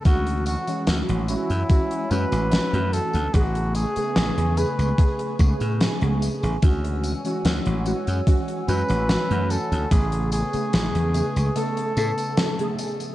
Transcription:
<<
  \new Staff \with { instrumentName = "Ambient pad" } { \time 4/4 \key a \major \tempo 4 = 73 <cis'' fis'' gis'' e'''>1 | <b' gis'' cis'''>1 | <cis'' fis'' e'''>1 | <b' cis'''>1 | }
  \new Staff \with { instrumentName = "Flugelhorn" } { \time 4/4 \key a \major fis'8 fis'8 r8 e'4 b'4 a'8 | fis'8 gis'4 b'4 r4. | r2 r8 b'4 a'8 | gis'8 gis'4. a'4. r8 | }
  \new Staff \with { instrumentName = "Synth keys" } { \time 4/4 \key a \major <e gis cis' fis'>8. <e gis cis' fis'>8. <e gis cis' fis'>8 <e gis cis' fis'>8 <e gis cis' fis'>8. <e a cis' fis'>8. | <cis a b gis'>8. <cis a b gis'>8. <cis a b gis'>8 <cis a b gis'>8 <cis a b gis'>8. <cis a b gis'>8. | <e gis cis' fis'>8. <e gis cis' fis'>8. <e gis cis' fis'>8 <e gis cis' fis'>8 <e gis cis' fis'>8. <e a cis' fis'>8. | <cis a b gis'>8. <cis a b gis'>8. <cis a b gis'>8 <cis a b a'>8 <cis a b a'>8. <cis a b gis'>8. | }
  \new Staff \with { instrumentName = "Slap bass" } { \clef bass \time 4/4 \key a \major d,8 r8 d,16 a,,16 r16 fis,16 r8 fis,16 a,,16 r16 fis,16 r16 d,16 | a,,8 r8 a,,16 e,16 r16 cis,16 r8 cis,16 a,16 r16 cis,16 r16 a,,16 | d,8 r8 d,16 a,,16 r16 fis,16 r8 fis,16 a,,16 r16 fis,16 r16 d,16 | a,,8 r8 a,,16 e,16 r16 cis,16 r8 a,16 r4 r16 | }
  \new DrumStaff \with { instrumentName = "Drums" } \drummode { \time 4/4 <hh bd tamb>16 hh16 <hh tamb>16 <hh tamb>16 <hh sn tamb>16 hh16 <hh tamb>16 <hh tamb>16 <hh bd tamb>16 hh16 <hh tamb>16 <hh tamb>16 <hh sn tamb>16 hh16 <hh tamb>16 <hh tamb>16 | <hh bd tamb>16 hh16 <hh tamb>16 <hh tamb>16 <hh sn tamb>16 hh16 <hh tamb>16 <hh tamb>16 <hh bd tamb>16 hh16 <hh bd tamb>16 <hh tamb>16 <hh sn tamb>16 hh16 <hh tamb>16 <hh tamb>16 | <hh bd tamb>16 hh16 <hh tamb>16 <hh tamb>16 <hh sn tamb>16 hh16 <hh tamb>16 <hh tamb>16 <hh bd tamb>16 hh16 <hh tamb>16 <hh tamb>16 <hh sn tamb>16 hh16 <hh tamb>16 <hh tamb>16 | <hh bd tamb>16 hh16 <hh tamb>16 <hh tamb>16 <hh sn tamb>16 hh16 <hh tamb>16 <hh tamb>16 <hh tamb>16 hh16 <hh tamb>16 <hh tamb>16 <hh sn tamb>16 hh16 <hh tamb>16 <hh tamb>16 | }
>>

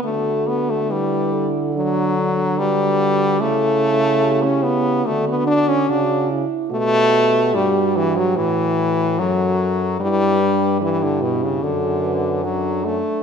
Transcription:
<<
  \new Staff \with { instrumentName = "French horn" } { \time 4/4 \key d \major \tempo 4 = 73 a'4 b'8 a'8 a'4 b'4 | a'4 g'4 fis'4. r8 | g'2 a'4 a'4 | b'4 g'4 a'8 b'8 a'8 r8 | }
  \new Staff \with { instrumentName = "French horn" } { \time 4/4 \key d \major fis'4 e'4 d'8 d'8 fis'4 | e'2 d'4 fis'8 e'8 | fis'2.~ fis'8 r8 | e'8 d'8 e'4 fis'4 d'4 | }
  \new Staff \with { instrumentName = "French horn" } { \clef bass \time 4/4 \key d \major a8 b16 a16 g8. r16 fis4 g4 | a4~ a16 cis'16 b8 a16 b16 d'16 cis'16 d'8 r8 | a4 g8 e16 fis16 e4 fis4 | g4 e16 d16 b,16 cis16 d4 fis8 a8 | }
  \new Staff \with { instrumentName = "French horn" } { \clef bass \time 4/4 \key d \major d1 | cis2 d4 cis8 r8 | b,4 g,4 a,4 fis,4 | g,2 fis,4. r8 | }
>>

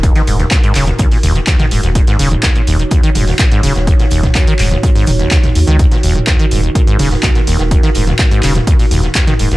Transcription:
<<
  \new Staff \with { instrumentName = "Ambient pad" } { \time 4/4 \key ees \minor \tempo 4 = 125 << { bes'1 | des''1~ | des''1 | bes'1~ |
bes'1 | } \\ { <ees ees' ges'>1~ | <ees ees' ges'>1~ | <ees ees' ges'>1~ | <ees ees' ges'>1~ |
<ees ees' ges'>1 | } >> }
  \new Staff \with { instrumentName = "Acid bass" } { \clef bass \time 4/4 \key ees \minor ees,16 ees16 aes,16 ees,16 bes,16 aes,16 des16 ees,16 ees,16 bes,16 ees,16 ees16 ees,16 ees16 aes,16 ees,16 | bes,16 aes,16 des16 ees,16 ees,16 bes,16 ees,16 ees16 ees,16 ees16 aes,16 ees,16 bes,16 aes,16 des16 ees,16 | ees,16 bes,16 ees,16 ees16 ees,16 ees16 aes,16 ees,16 bes,16 aes,16 ees16 ees,16 ees,16 ees,16 ees,16 ees16 | ees,16 bes,16 ees,16 ees16 ees,16 ees16 aes,16 ees,16 bes,16 aes,16 des16 ees,16 ees,16 bes,16 ees,16 ees16 |
ees,16 ees16 aes,16 ees,16 bes,16 aes,16 des16 ees,16 ees,16 bes,16 ees,16 ees16 ees,16 ees16 aes,16 ees,16 | }
  \new Staff \with { instrumentName = "Sub bass" } { \clef bass \time 4/4 \key ees \minor r8 ees,,16 r8. ees,,16 r8. ees,,16 r8. ees,,16 ees,,16 | r8 ees,,16 r8. ees,,16 r8. ees,,16 r8. ees,,16 ees,,16 | r8 ees,,16 r8. ees,,16 r8. ees,,16 r8. ees,16 des,16 | r8 ees,,16 r8. ees,,16 r8. ees,,16 r8. ees,,16 ees,,16 |
r8 ees,,16 r8. ees,,16 r8. ees,,16 r8. ees,,16 ees,,16 | }
  \new DrumStaff \with { instrumentName = "Drums" } \drummode { \time 4/4 <hh bd>16 <hh sn>16 <hh hho>16 <hh sn toml>16 <hc hh bd sn>16 hh16 <hc hh hho>16 <hh sn toml>16 <hh bd>16 <hh hho>16 <hh hho toml>16 <hh sn>16 <hc hh bd sn>16 <hh sn toml>16 <hh hho>16 <hh sn>16 | <hh bd>16 <hh sn>16 <hh hho>16 <hh toml>16 <hc hh bd sn>16 hh16 <hh hho>16 hh16 <hh bd>16 hh16 <hh hho toml>16 <hho sn>16 <hc hh bd sn>16 <hh sn>16 <hh hho>16 <hh sn>16 | <hh bd>16 <hh sn>16 <hh hho>16 <hh bd sn toml>16 <hc hh bd sn>16 hh16 <hc hh hho>16 <hh sn toml>16 <hh bd>16 <hh hho>16 <hh hho toml>16 <hh sn>16 <hc hh bd sn>16 <hh sn toml>16 <hh hho>16 <hh sn>16 | <hh bd>16 <hh sn>16 <hh hho>16 <hh toml>16 <hc hh bd sn>16 hh16 <hh hho>16 hh16 <hh bd>16 hh16 <hh hho toml>16 <hho sn>16 <hc hh bd sn>16 <hh sn>16 <hh hho>16 <hh sn>16 |
<hh bd>16 <hh sn>16 <hh hho>16 <hh sn toml>16 <hc hh bd sn>16 hh16 <hc hh hho>16 <hh sn toml>16 <hh bd>16 <hh hho>16 <hh hho toml>16 <hh sn>16 <hc hh bd sn>16 <hh sn toml>16 <hh hho>16 <hh sn>16 | }
>>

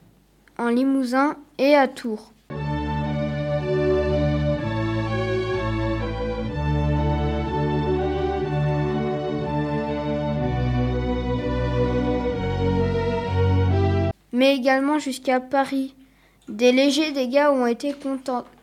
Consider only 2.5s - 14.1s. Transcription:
<<
  \new Staff \with { instrumentName = "Violin section" } { \time 4/4 \key d \major \tempo 4 = 62 a''8 fis''8 a''8 fis''8 a''8 g''8 a''8 g''8 | a''8 fis''8 a''8 fis''8 a''8 fis''8 a''8 fis''8 | d''8 fis''8 d''8 fis''8 fis''8 e''8 fis''8 e''8 | }
  \new Staff \with { instrumentName = "Violin section" } { \time 4/4 \key d \major a'8 d''4. cis''4. b'8 | a'4. g'8 fis'4 d'4 | fis'8 b'4. ais'4. g'8 | }
  \new Staff \with { instrumentName = "Viola section" } { \time 4/4 \key d \major d'4 fis'8 d'8 e'8 fis'8 e'8 cis'8 | d'8 e'8 fis'4 d'8 a4. | b4 d'4 cis'8 b8 cis'8 e'8 | }
  \new Staff \with { instrumentName = "Cello section" } { \clef bass \time 4/4 \key d \major d4 d4 a,4 a,4 | d4 d4 d4 d4 | b,4 b,4 fis,4 fis,4 | }
  \new Staff \with { instrumentName = "Double bass section" } { \clef bass \time 4/4 \key d \major d,4 d,4 a,,4 a,,4 | d,4 d,4 d,4 d,4 | b,,4 b,,4 fis,,4 fis,,4 | }
>>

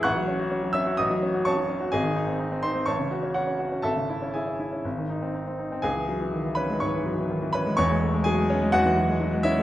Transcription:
<<
  \new Staff \with { instrumentName = "Grand piano" } { \time 4/4 \key cis \minor \tempo 4 = 126 <fis'' cis''' fis'''>4. <e'' e'''>8 <dis'' dis'''>4 <cis'' a'' cis'''>4 | <gis' dis'' gis''>4. <bis' bis''>8 <cis'' a'' cis'''>4 <fis' cis'' fis''>4 | <a' e'' a''>4 <gis' e'' gis''>2~ <gis' e'' gis''>8 r8 | <gis' gis''>4. <b' b''>8 <cis'' cis'''>4. <b' b''>8 |
<cis'' cis'''>4 <gis' gis''>4 <fis' fis''>4. <e' e''>8 | }
  \new Staff \with { instrumentName = "Grand piano" } { \clef bass \time 4/4 \key cis \minor a,,16 fis16 cis'16 fis'16 cis'16 fis16 cis'16 fis'16 a,,16 fis16 cis'16 fis'16 cis'16 fis16 cis'16 fis'16 | gis,,16 dis16 dis'16 bis16 dis'16 bis16 dis'16 bis16 a,,16 cis16 fis'16 cis'8 cis'16 fis'16 cis'16 | gis,,16 cis16 e'16 cis'16 e'16 cis'16 e'16 cis'16 gis,,16 dis16 dis'16 bis16 dis'16 bis16 dis'16 bis16 | cis,16 e16 fis16 e16 dis16 e16 cis'16 gis16 gis,16 e16 fis16 e16 dis16 e16 cis'16 gis16 |
<e,, e,>16 gis16 a16 gis16 fis16 gis16 cis'16 gis16 e,16 e16 fis16 gis16 fis16 gis16 cis'16 gis16 | }
>>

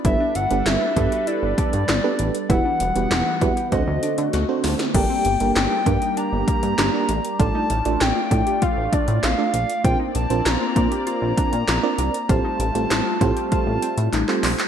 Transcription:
<<
  \new Staff \with { instrumentName = "Soft synth lead" } { \time 4/4 \key g \major \tempo 4 = 98 e''8 fis''8 e''4 d''2 | fis''2 dis''4. r8 | \key g \minor g''4 g''4 bes''2 | a''4 g''4 f''8 d''8 f''8 f''8 |
g''8 a''8 bes''4 bes''2 | a''2 a''4. r8 | }
  \new Staff \with { instrumentName = "FM electric piano" } { \time 4/4 \key g \major <b d' g' a' b'>8 r16 <b d' g' a' b'>8 r16 <b d' g' a' b'>4~ <b d' g' a' b'>16 r8 <b d' g' a' b'>8 r16 | <b e' fis' g' b'>8 r16 <b e' fis' g' b'>8 r16 <b e' fis' g' b'>8 <c' d' fis' a' c''>4 r16 <c' d' fis' a' c''>8 r16 | \key g \minor <bes d' g' a' bes'>8 r16 <bes d' g' a' bes'>8 r16 <bes d' g' bes'>4~ <bes d' g' bes'>16 r8 <bes d' g' bes'>8 r16 | <a d' f' a' d''>8 r16 <a d' f' a' d''>8 r16 <a d' f' a' d''>4~ <a d' f' a' d''>16 r8 <a d' f' a' d''>8 r16 |
<c' d' f' bes' c''>8 r16 <c' d' f' bes' c''>8 r16 <c' d' f' bes' c''>4~ <c' d' f' bes' c''>16 r8 <c' d' f' bes' d''>8 r16 | <c' f' g' a' c''>8 r16 <c' f' g' a' c''>8 r16 <c' f' g' a' c''>4~ <c' f' g' a' c''>16 r8 <c' f' g' a' c''>8 r16 | }
  \new Staff \with { instrumentName = "Synth pluck" } { \time 4/4 \key g \major e'16 d'8 r16 e'16 e'8 fis'16 e'8 d'8 e'8 r8 | e'16 d'8 r16 e'16 e'8 g'16 fis'8 d'8 fis'8 r8 | \key g \minor d'16 c'8 r16 d'16 d'8 ees'16 d'8 bes8 d'8 r8 | f'16 ees'8 r16 f'16 f'8 g'16 f'8 d'8 f'8 r8 |
f'16 ees'8 r16 f'16 f'8 g'16 f'8 d'8 f'8 r8 | f'16 ees'8 r16 f'16 f'8 g'16 f'8 c'8 ees'8 r8 | }
  \new Staff \with { instrumentName = "Analog synth pad" } { \time 4/4 \key g \major <g d' a' b'>1 | <e g b fis''>2 <d a c' fis'>2 | \key g \minor <g bes g' d''>1 | <a f'>1 |
<bes c' d''>1 | <g a f'>1 | }
  \new Staff \with { instrumentName = "Analog synth bass" } { \clef bass \time 4/4 \key g \major g,,16 r16 g,,16 g,,16 g,,16 r16 g,16 r8 g,,16 r16 g,16 g,,16 r16 a,,16 r16 | e,,16 r16 e,,16 e,,16 e,,16 r16 e,16 r16 d,16 d,16 r16 d16 d,16 r16 d,16 r16 | \key g \minor g,,16 r16 g,,16 g,,16 g,,16 r16 g,16 r8 g,,16 r16 g,16 g,,16 r16 a,,16 r16 | a,,16 r16 a,,16 a,,16 a,,16 r16 a,16 r8 a,,16 r16 a,16 a,,16 r16 bes,,16 r16 |
bes,,16 r16 bes,,16 bes,,16 bes,,16 r16 bes,16 r8 bes,,16 r16 bes,16 bes,,16 r16 c,16 r16 | a,,16 r16 a,,16 a,,16 a,,16 r16 a,16 r8 a,,16 r16 a,16 a,,16 r16 bes,,16 r16 | }
  \new DrumStaff \with { instrumentName = "Drums" } \drummode { \time 4/4 <hh bd>8 hh16 hh16 <hc hh sn>8 <hh bd>16 hh16 hh8 <hh bd>16 hh16 <hc hh sn>8 hh16 hh16 | <hh bd>8 hh16 hh16 <hc hh sn>8 <hh bd>16 hh16 <hh bd>8 hh16 hh16 <hh sn>8 <hho sn>16 <hh sn>16 | <cymc hh bd>8 hh16 hh16 <hc hh sn>8 <hh bd>16 hh16 hh8 <hh bd>16 hh16 <hc hh sn>8 hh16 hh16 | <hh bd>8 hh16 hh16 <hc hh sn>8 <hh bd>16 hh16 <hh bd>8 <hh bd>16 hh16 <hc hh sn>8 hh16 hh16 |
<hh bd>8 hh16 hh16 <hc hh sn>8 <hh bd>16 hh16 hh8 <hh bd>16 hh16 <hc hh sn>8 hh16 hh16 | <hh bd>8 hh16 hh16 <hc hh sn>8 <hh bd>16 hh16 <hh bd>8 hh16 hh16 <hc hh>16 hc16 <hc hho>16 <hc hh>16 | }
>>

